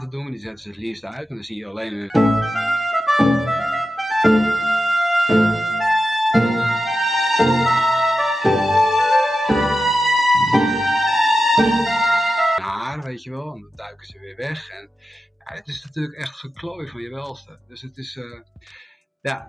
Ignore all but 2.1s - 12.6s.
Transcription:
X:1
M:4/4
L:1/16
Q:1/4=115
K:Gdor
V:1 name="Violin section"
z16 | z16 | b16 | a8 =b8 |
b16 |]
V:2 name="Bandoneon"
e2 g f3 e d3 e f e2 g a | f12 a4 | f4 g4 f2 e4 d2- | d8- d2 z2 =b4 |
g4 a4 g2 f4 e2 |]
V:3 name="Clarinet"
z16 | z16 | z16 | z2 A2 =B c d2 B3 z4 z |
z16 |]
V:4 name="Nylon-string guitar"
[E,A,^CE]2 z6 [E,A,CE]2 z6 | [D,F,A,DE]2 z6 [D,F,A,DE]2 z6 | [D,B,CF]2 z6 [D,B,CF]2 z6 | [D,G,=B,G]2 z6 [D,G,B,G]2 z6 |
[D,G,B,DG]2 z6 [D,G,B,DG]2 z6 |]
V:5 name="Upright bass" clef=bass
A,,,3/2 z6 z/2 E,,,3/2 z6 z/2 | D,,3/2 z6 z/2 A,,,3/2 z6 z/2 | B,,,3/2 z6 z/2 F,,,3/2 z6 z/2 | G,,,3/2 z6 z/2 D,,3/2 z4 z E,,,/2 F,,,/2 ^F,,,/2 |
G,,,3/2 z6 z/2 D,,3/2 z6 z/2 |]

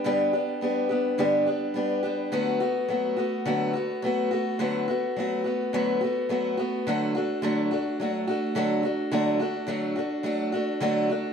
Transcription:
X:1
M:4/4
L:1/8
Q:1/4=106
K:Dmix
V:1 name="Steel-string acoustic guitar"
[G,,D,G,B,DG] [G,B,DG] [G,B,DG] [G,B,DG] [G,,D,G,B,DG] [G,B,DG] [G,B,DG] [G,B,DG] | [D,F,A,B,F] [A,B,F] [F,A,B,F] [A,B,F] [D,F,A,B,F] [A,B,F] [F,A,B,F] [A,B,F] | [D,F,A,B,F] [A,B,F] [F,A,B,F] [A,B,F] [D,F,A,B,F] [A,B,F] [F,A,B,F] [A,B,F] | [D,F,A,DF] [A,DF] [D,F,A,DF] [A,DF] [F,A,DF] [A,DF] [D,F,A,DF] [A,DF] |
[D,F,A,DF] [A,DF] [D,F,A,DF] [A,DF] [F,A,DF] [A,DF] [D,F,A,DF] [A,DF] |]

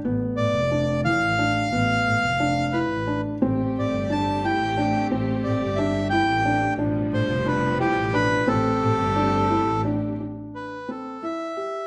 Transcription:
X:1
M:5/8
L:1/16
Q:1/4=89
K:Am
V:1 name="Accordion"
z2 d4 f4- | f6 B3 z | z2 d2 a2 g4 | z2 d2 e2 g4 |
z2 c2 B2 G2 B2 | A8 z2 | z2 B2 A2 e4 |]
V:2 name="Felt piano"
B,4 D2 E,2 D2 | B,4 D2 E2 D2 | C4 D2 E2 D2 | C4 D2 E2 D2 |
D4 D2 E2 D2 | C4 D2 E2 D2 | D4 C2 E2 G2 |]
V:3 name="String section"
z8 z2 | z8 z2 | [A,CG]8- [A,CG]2- | [A,CG]8- [A,CG]2 |
[B,,F,G,]8- [B,,F,G,]2 | [A,CG]8- [A,CG]2 | z8 z2 |]
V:4 name="Double bass" clef=bass
A,,, z A,, F,,,4 A,,,3 | A,,, z A,, F,,,4 A,,,3 | A,,, z A,, G,,,4 A,,,3 | A,,, z A,, G,,,4 A,,,3 |
A,,, z A,, F,,,4 A,,,3 | A,,, z A,, G,,,4 A,,,3 | z8 z2 |]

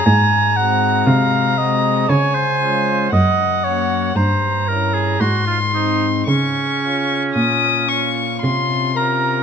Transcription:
X:1
M:3/4
L:1/16
Q:1/4=57
K:Db
V:1 name="Violin"
b8 a4 | g4 b4 c'4 | d'4 e'2 d'2 c'2 b2 |]
V:2 name="Oboe"
a2 g2 f2 e2 d c3 | e2 d2 c2 B A G F E z | D8 z2 B2 |]
V:3 name="Pipe organ"
z2 [A,CG]4 [A,CG]2 z2 [A,DF]2 | z2 [B,DG]2 z2 [D=E]2 z2 [C_E]2 | z2 [DF]4 [DF]4 [DF]2 |]
V:4 name="Pipe organ" clef=bass
A,,4 C,4 D,4 | G,,4 =G,,4 A,,4 | D,4 B,,4 C,4 |]
V:5 name="Cello" clef=bass
A,,4 C,4 D,4 | G,,4 =G,,4 A,,4 | D,4 B,,4 C,4 |]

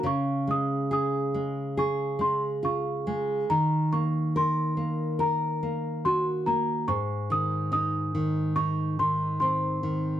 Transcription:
X:1
M:4/4
L:1/8
Q:1/4=71
K:Db
V:1 name="Celesta"
d' e' e'2 d' c' d'2 | b d' c'2 b2 c' b | d' e' e'2 d' c' c'2 |]
V:2 name="Nylon-string guitar"
D, A, A A, A A, F A, | E, B, B B, B B, G B, | A,, E, E E, E E, C E, |]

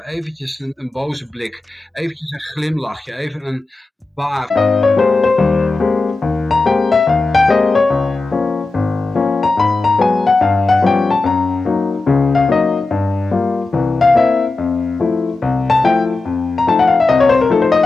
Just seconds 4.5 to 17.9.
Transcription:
X:1
M:4/4
L:1/16
Q:"Swing" 1/4=144
K:Ab
V:1 name="Grand piano"
e2 d2 c2 c4 z6 | z2 b2 g2 _f2 =f2 g2 e2 d2- | [K:Fphr] d2 z12 b2 | _c'2 b2 a2 g2 f2 g2 =g2 =a2 |
b6 z4 f2 e2 z2 | z8 z2 f2 =e2 z2 | z8 z2 =a2 =g2 z2 | z3 b =a g f _f e d c B =A c e z |]
V:2 name="Grand piano" clef=bass
[A,,C]4 [A,B,CG]2 z2 [E,,G,]4 [A,B,CG]2 z2 | E,,4 [A,B,CG]2 z2 E,,4 [A,B,CG]2 z2 | [K:Fphr] D,,4 [F,B,D]2 z2 A,,,4 [F,B,D]2 z2 | A,,4 [G,A,_C]2 z2 =G,,4 [F,=G,=B,^C]2 z2 |
G,,4 [G,B,E]2 z2 [D,,D,]4 [G,B,E]2 z2 | =G,,4 [=G,B,F]2 z2 [C,,=E,]4 [B,C=E]2 z2 | F,,4 [F,=A,=E]2 z2 C,,4 [F,A,E]2 z2 | F,,4 [F,=A,E]2 z2 [C,,C,]4 [F,A,E]2 z2 |]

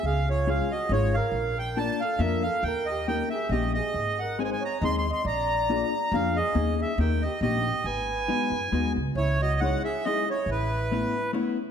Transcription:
X:1
M:3/4
L:1/16
Q:"Swing" 1/4=139
K:D#phr
V:1 name="Accordion"
^e2 c2 e2 d2 c2 e2- | ^e2 =g2 =a2 e2 =e2 ^e2 | =g2 d2 g2 e2 d2 d2- | d2 f2 g/2 g/2 g a2 (3^b2 b2 b2 |
a8 ^e2 d2- | d2 e2 =g2 d2 d4 | g8- g2 z2 | [K:C#m] c2 d2 f2 e2 d2 c2 |
B8 z4 |]
V:2 name="Flugelhorn"
G2 ^E2 G2 F2 E2 A2- | A2 A2 =d2 =A2 ^A2 =A2 | A2 =G2 A2 ^G2 =G2 ^G2- | G2 A2 ^B/2 B/2 B c2 (3d2 d2 d2 |
=d8 G2 G2- | G2 G2 A2 =G2 G4 | B8- B2 z2 | [K:C#m] E2 F2 c2 G2 G2 E2 |
E8 z4 |]
V:3 name="Hollow-body jazz guitar"
z4 [G,C^EG]2 z2 [G,CEG]2 z2 | z4 [A,=D^EA]2 z2 [A,DEA]2 z2 | z4 [A,CD=G]2 z2 [A,CDG]2 z2 | z4 [G,^B,DG]2 z2 [G,B,DG]2 z2 |
z4 [A,=D^EG]2 z2 [A,DEG]2 z2 | [A,CDG]4 [A,CD=G]2 z2 [A,CDG]2 z2 | z4 [G,B,DF]2 z2 [G,B,DF]2 z2 | [K:C#m] z4 [G,CDE]2 z2 [G,CDE]2 z2 |
z4 [A,B,CE]2 z2 [A,B,CE]2 z2 |]
V:4 name="Upright bass" clef=bass
C,,8 G,,,4 | A,,,8 ^E,,4 | D,,8 A,,,4 | G,,,8 D,,4 |
A,,,8 ^E,,4 | D,,4 D,,4 A,,,4 | G,,,6 F,,2 D,,2 C,,2 | [K:C#m] C,,8 z4 |
A,,,8 z4 |]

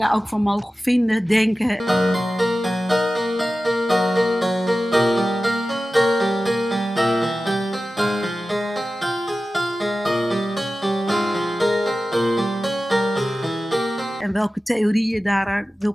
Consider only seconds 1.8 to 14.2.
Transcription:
X:1
M:3/4
L:1/16
Q:1/4=58
K:Ebdor
V:1 name="Harpsichord"
[Beg] c' b a [Beg]2 f2 [GBe]2 d2 | [K:Fm] [GBe]2 f2 [Bdg]2 a2 [=egb]2 g2 | [cfa]4 g2 f2 e2 d2 | [CFA]2 B2 c2 d B A2 G2 |]
V:2 name="Harpsichord" clef=bass
G,, G, B, G, E B, E B, G, B, G, B, | [K:Fm] B,, G, B, D B, G, B, G, B,, =E, G, C | A,, F, A, C F A F A, B,, G, D G, | A,, F, A, C B,, G, D G, C, =E, B, C |]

